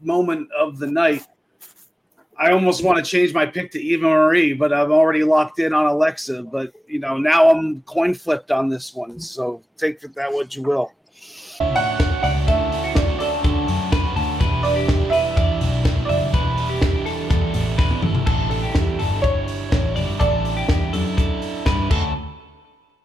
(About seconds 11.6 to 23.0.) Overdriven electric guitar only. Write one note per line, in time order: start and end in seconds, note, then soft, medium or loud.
11.60 11.74 D3 medium
11.60 11.74 A3 medium
11.60 11.75 C#4 medium
11.60 11.76 F#4 medium
11.75 12.11 D3 medium
11.75 12.11 A3 medium
11.75 12.11 C#4 medium
11.75 12.10 F#4 medium
12.11 12.46 D3 medium
12.11 12.47 A3 medium
12.11 12.48 C#4 medium
12.11 12.48 F#4 medium
12.47 12.70 D3 medium
12.47 12.71 A3 medium
12.47 12.72 C#4 medium
12.47 12.73 F#4 medium
12.71 13.08 D3 medium
12.71 13.08 A3 medium
12.71 13.08 C#4 medium
12.71 13.07 F#4 medium
13.08 13.42 D3 medium
13.08 13.43 A3 medium
13.08 13.44 C#4 medium
13.08 13.44 F#4 medium
13.43 13.67 D3 medium
13.43 13.68 A3 medium
13.43 13.68 C#4 medium
13.43 13.69 F#4 medium
13.68 14.05 D3 medium
13.68 14.05 A3 medium
13.68 14.04 C#4 medium
13.68 14.04 F#4 medium
14.05 14.40 D3 medium
14.05 14.41 A3 medium
14.05 14.41 C#4 medium
14.05 14.41 F#4 medium
14.41 14.63 E3 medium
14.41 14.64 G3 medium
14.41 14.65 D4 medium
14.41 14.66 E4 medium
14.64 15.01 E3 medium
14.64 15.01 G3 medium
14.64 15.00 D4 medium
14.64 15.00 E4 medium
15.01 15.38 E2 medium
15.01 15.38 B2 medium
15.01 15.35 E3 medium
15.01 15.37 G3 medium
15.01 15.37 D4 medium
15.01 15.37 E4 medium
15.37 15.61 E3 medium
15.37 15.62 G3 medium
15.37 15.62 D4 medium
15.37 15.62 E4 medium
15.62 15.98 E2 medium
15.62 15.98 B2 medium
15.62 15.98 E3 medium
15.62 15.97 G3 medium
15.62 15.97 D4 medium
15.62 15.97 E4 medium
15.98 16.35 E2 medium
15.98 16.35 B2 medium
15.98 16.32 E3 medium
15.98 16.33 G3 medium
15.98 16.34 D4 medium
15.98 16.34 E4 medium
16.34 16.57 E3 medium
16.34 16.57 G3 medium
16.34 16.58 D4 medium
16.34 16.59 E4 medium
16.58 16.94 E3 medium
16.58 16.94 G3 medium
16.58 16.94 D4 medium
16.58 16.93 E4 medium
16.95 17.32 E2 medium
16.95 17.31 B2 medium
16.95 17.29 E3 medium
16.95 17.30 G3 medium
16.95 17.31 D4 medium
16.95 17.31 E4 medium
17.30 17.54 E3 medium
17.30 17.54 G3 medium
17.30 17.55 D4 medium
17.30 17.55 E4 medium
17.54 17.91 E2 medium
17.54 17.90 B2 medium
17.54 17.90 E3 medium
17.54 17.90 G3 medium
17.54 17.90 D4 loud
17.54 17.89 E4 loud
17.90 18.28 E2 medium
17.90 18.26 B2 medium
17.90 18.26 E3 medium
17.90 18.26 G3 medium
17.90 18.26 D4 medium
17.90 18.27 E4 medium
18.26 18.63 A2 medium
18.26 18.63 E3 medium
18.26 18.63 G3 medium
18.26 18.63 D4 medium
18.26 18.61 E4 loud
18.62 18.98 G3 soft
18.62 18.99 D4 medium
18.62 18.99 E4 medium
18.99 19.11 E3 medium
18.99 19.12 G3 medium
18.99 19.11 D4 medium
18.99 19.10 E4 medium
19.11 19.71 G3 soft
19.11 19.72 D4 medium
19.11 19.72 E4 medium
19.71 19.94 E3 medium
19.71 19.95 G3 medium
19.71 19.96 D4 medium
19.71 19.97 E4 medium
19.95 20.19 E3 medium
19.95 20.20 G3 medium
19.95 20.20 D4 medium
19.95 20.20 E4 medium
20.20 20.57 A2 medium
20.20 20.57 E3 medium
20.20 20.57 G3 medium
20.20 20.57 D4 medium
20.20 20.55 E4 medium
20.57 20.93 G3 soft
20.57 20.93 D4 soft
20.57 20.93 E4 medium
20.93 21.06 E3 medium
20.93 21.06 G3 medium
20.93 21.05 D4 medium
20.93 21.04 E4 medium
21.05 21.68 D4 medium
21.05 21.66 E4 medium
21.66 21.90 E3 medium
21.66 21.91 G3 medium
21.66 21.92 D4 medium
21.66 21.92 E4 medium
21.90 22.10 D3 medium
21.90 22.10 A3 medium
21.90 22.11 C#4 medium
21.90 22.11 F#4 medium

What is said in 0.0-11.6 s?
moment of the night. I almost want to change my pick to Eva Marie, but I'm already locked in on Alexa. But you know, now I'm coin flipped on this one. So take that what you will.